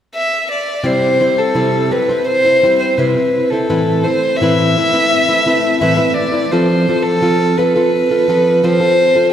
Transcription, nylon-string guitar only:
0.84 C3 G3 C4 E4 C5
1.20 G3 C4 E4 C5
1.55 C3 G3 C4 E4 C5
1.91 G3 C4 E4 C5
2.09 C4 E4 C5
2.45 C4 E4 C5
2.63 G3 C4 E4 C5
2.98 C3 G3 C4 E4 C5
3.17 C4 E4
3.52 C4 E4 C5
3.69 A2 E3 A3 C4 E4 B4
4.04 A3 C4 E4
4.41 A2 E3 A3 C4 E4 B4
4.77 A3 C4 E4 B4
4.93 A3 C4 E4 B4
5.29 A3 C4 E4 B4
5.46 A3 C4 E4 B4
5.81 A2 E3 A3 C4 E4 B4
5.97 A3 C4 E4 B4
6.32 A3 C4 E4 B4
6.52 F3 C4 F4 A4
6.88 F3 C4 F4 A4
7.22 F3 C4 F4 A4
7.58 F3 C4 F4 A4
7.76 C4 F4 A4
8.11 C4 F4 A4
8.28 F3 C4 F4 A4
8.64 F3 C4 F4 A4
8.80 C4 F4 A4
9.15 C4 F4 A4

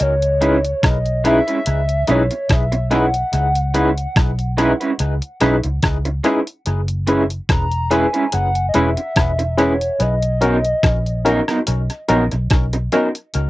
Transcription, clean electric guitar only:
0.41 G#3 C#4 E4 B4
1.24 G#3 C#4 E4 B4
1.47 G#3 C#4 E4 B4
2.08 G#3 C#4 E4 B4
2.31 muted clean electric guitar stroke
2.72 muted clean electric guitar stroke
2.91 G#3 C#4 E4 B4
3.74 G#3 C#4 E4 B4
4.57 G#3 C#4 E4 B4
4.81 G#3 C#4 E4 B4
5.41 G#3 C#4 E4 B4
5.64 muted clean electric guitar stroke
6.05 muted clean electric guitar stroke
6.24 G#3 C#4 E4 B4
7.07 G#3 C#4 E4 B4
7.91 G#3 C#4 E4 B4
8.13 G#3 C#4 E4 B4
8.74 G#3 C#4 E4 B4
8.97 muted clean electric guitar stroke
9.39 muted clean electric guitar stroke
9.58 G#3 C#4 E4 B4
10.41 F#3 B3 D#4 A#4
11.25 F#3 B3 D#4 A#4
11.48 F#3 B3 D#4 A#4
12.09 F#3 B3 D#4 A#4
12.32 muted clean electric guitar stroke
12.73 muted clean electric guitar stroke
12.92 F#3 B3 D#4 A#4

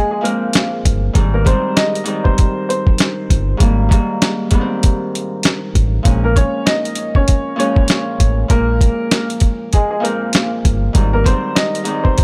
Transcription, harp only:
Already playing: A#2 F3 G#3 A#3 C#4
0.21 A#2 F3 G#3 C4
1.13 G#2 D#3 G3
1.17 C4
1.45 G#2 D#3 G3 C4
2.04 G#2 D#3 G3 C4
3.57 G#2 D#3 G3
3.61 A#3
3.89 G#2 D#3 G3 A#3
4.50 G#2 D#3 G3
4.55 B3
4.61 C4
6.03 A#2 F3 G#3
6.07 C#4
7.56 A#2 F3 G#3 C#4
8.48 A#2 F3 G#3 A#3
10.00 A#2 F3 G#3
10.04 C4
10.93 G#2 D#3 G3
10.97 C4
11.24 G#2 D#3 G3
11.28 C4
11.84 G#2 D#3 G3
11.88 C4

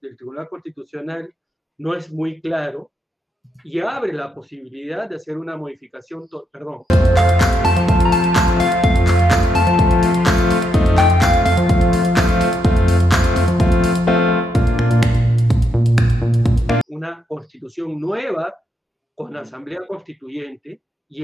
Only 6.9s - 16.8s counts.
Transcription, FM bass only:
Already playing: F2
7.65 F2
7.76 F3
8.84 F2
9.55 F2
9.67 F3
10.74 F2
11.46 F2
11.57 F3
12.65 F2
13.36 F2
13.48 F3
14.55 A#2
14.79 A#2
14.91 A#2
15.74 A#2
16.22 A#2
16.46 A#2
16.69 A#2

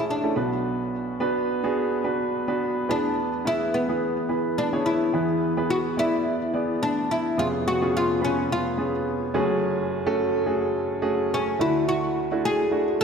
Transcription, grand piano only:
Already playing: A1 A2 A3 C#4 E4 G#4 A4
0.23 A3 C#4 E4 A4
0.36 B1 B2 B3 D4 F#4 B4
1.20 B3 D4 F#4 B4
1.64 B3 D4 F#4 G#4
2.04 B3 D4 F#4 B4
2.48 B3 D4 F#4 B4
2.89 E2 E3 B3 E4 G#4 B4
3.45 B3 E4 G#4 B4
3.89 B3 E4 G#4 B4
4.29 B3 E4 G#4 B4
4.73 B3 E4 G#4 C#5
5.13 E2 E3 B3 E4 G#4 B4
5.57 B3 E4 G#4 B4
5.97 B3 E4 G#4 D5
6.54 B3 E4 G#4 D5
7.38 F1 F2 B3 C#4 F4 G#4
7.82 B3 C#4 F4 G#4
8.21 B3 C#4 F4 B4
8.78 B3 C#4 F4 G#4
9.34 F#1 F#2 A3 C#4 F#4 G#4
10.06 A3 C#4 F#4 A4
10.46 A3 C#4 F#4 G#4
11.02 A3 C#4 F#4 G#4
11.59 D2 D3 A3 D4 E4 F#4
12.32 A3 D4 E4 F#4
12.71 A3 D4 E4 F#4

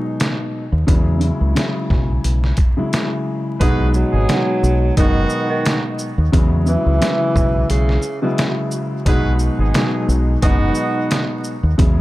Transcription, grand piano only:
Already playing: B2 F#3 G#3 D#4
0.87 C#3 F#3 G#3 E4
1.20 C#3 F#3 G#3 E4
1.55 C#3 F#3 G#3 E4
2.77 C#3 F#3 G#3 E4
3.60 B2 F#3 G#3 D#4
4.28 B2 F#3 G#3 D#4
4.97 B2 F#3 G#3 D#4
6.32 C#3 F#3 G#3 E4
6.65 C#3 F#3 G#3 E4
7.01 C#3 F#3 G#3 E4
8.22 C#3 F#3 G#3 E4
9.05 B2 F#3 G#3 D#4
9.74 B2 F#3 G#3 D#4
10.43 B2 F#3 G#3 D#4
11.78 C#3 F#3 G#3 E4

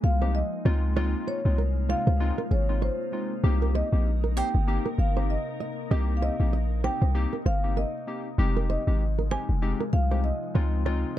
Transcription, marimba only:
0.04 F5
0.35 D#5
1.28 C#5
1.90 F5
2.52 C#5
2.82 C5
3.75 D#5
4.38 G5
4.99 F5
5.30 D#5
6.17 F5
6.23 D#5
6.84 G5
7.46 F5
7.77 D#5
8.70 D#5
9.31 G#5
9.93 F5
10.24 D#5

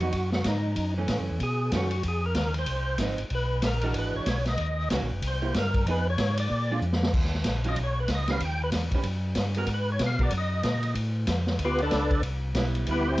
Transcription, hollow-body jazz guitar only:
0.02 F#3 B3 D#4
0.98 E3 A3 C#4
1.74 D#3 A3 C#4
3.01 F3 C4 D#4
3.83 E3 G#3 D4 F#4
4.92 D#3 A#3 C#4 F#4
5.42 A#3 E4 G4
5.88 F3 B3 D#4 G#4
6.71 G#3 D4 F4
7.64 D#3 F#3 C#4 F4
8.30 D#3 C#4 G4 B4
8.94 D#3 C#4 G4 B4
9.57 G#3 B3 F#4 A#4
10.20 G#3 B3 F#4 A#4
12.56 G3 B3 E4
12.87 G3 B3 E4

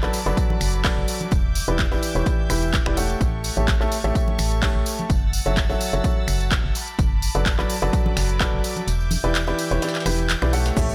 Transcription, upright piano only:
0.03 F#3 F#4 A4 B4 D5
0.26 F#3 F#4 A4 B4 D5
0.84 F#3 F#4 A4 B4 D5
1.68 E3 E4 G4 B4 D5
1.92 E3 E4 G4 B4 D5
2.15 E3 E4 G4 B4 C#5
2.26 E3 E4 G4 B4
2.50 E3 E4 G4 B4 E5
2.86 E3 E4 G4 B4 D5
2.97 A3 G4 A4 C#5 F#5
3.57 A3 G4 A4 C#5 E5
3.81 A3 G4 A4 C#5 E5
4.04 A3 G4 A4 C#5 E5
4.62 A3 G4 A4 C#5 E5
5.46 F#3 F#4 A4 C#5 E5
5.70 F#3 F#4 A4 C#5 E5
5.93 F#3 F#4 A4 C#5 E5
6.04 F#3 F#4 A4 C#5 E5
7.35 F#3 F#4 A4 B4 D5
7.59 F#3 F#4 A4 B4 D5
7.82 F#3 F#4 A4 B4 D5
8.40 F#3 F#4 A4 B4 D5
9.24 E3 E4 G4 B4 D5
9.48 E3 E4 G4 B4 D5
9.71 E3 E4 G4 B4 C#5
9.82 E3 E4 G4 B4 D5
10.06 E3 E4 G4 B4 E5
10.42 E3 E4 G4 B4 D5
10.53 A3 G4 A4 C#5 F#5
10.77 A3 G4 A4 C#5 E5

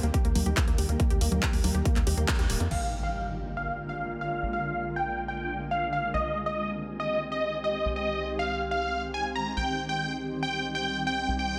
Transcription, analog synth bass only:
0.03 D#2
0.25 D#2
0.35 D#2
0.46 D#2
0.68 D#2
0.78 D#2
0.89 D#2
1.10 D#2
1.21 D#2
1.32 D#2
1.53 D#2
1.64 D#2
1.75 D#2
1.96 D#2
2.07 D#2
2.17 D#2
2.39 D#2
2.50 D#1
2.60 F2
2.71 A#1
4.43 A#1
6.14 C2
7.85 C2
9.57 C2
11.28 C2

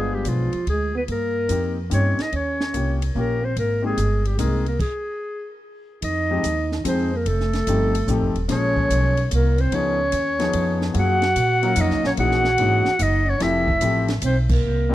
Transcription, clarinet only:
Already playing: G#4
0.14 G4
0.28 F4
0.69 G#4
0.97 B4
1.12 A#4
1.94 C#5
2.22 D#5
2.36 C#5
3.18 A#4
3.44 C5
3.59 A#4
3.86 G#4
4.26 G4
4.39 G#4
4.68 A#4
4.81 G#4
6.04 D#5
6.88 C5
7.16 A#4
7.28 A4
8.51 C#5
9.34 A#4
9.61 C5
9.75 C#5
10.99 F#5
11.81 D#5
12.07 C#5
12.20 F#5
13.02 D#5
13.29 C#5
13.42 E5
14.26 C5
14.53 A#4

